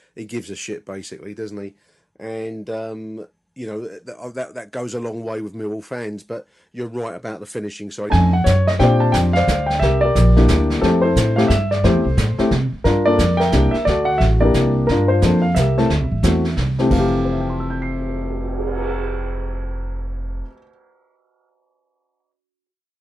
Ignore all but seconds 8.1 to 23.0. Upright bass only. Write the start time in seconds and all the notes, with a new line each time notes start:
8.13 F2
8.46 F#2
8.80 A#2
9.14 F2
9.48 D2
9.81 C2
10.15 A#1
10.48 D2
10.82 F2
11.16 A2
11.50 G2
11.84 F2
11.94 E2
12.05 C2
12.17 A2
12.39 muted upright bass stroke
12.51 C3
12.72 muted upright bass stroke
12.85 G2
13.18 F2
13.53 C2
13.87 D2
14.21 A1
14.54 C2
14.89 G2
15.22 F2
15.56 C2
15.89 D2
16.00 C2
16.11 A1
16.23 E2
16.57 C2
16.91 F1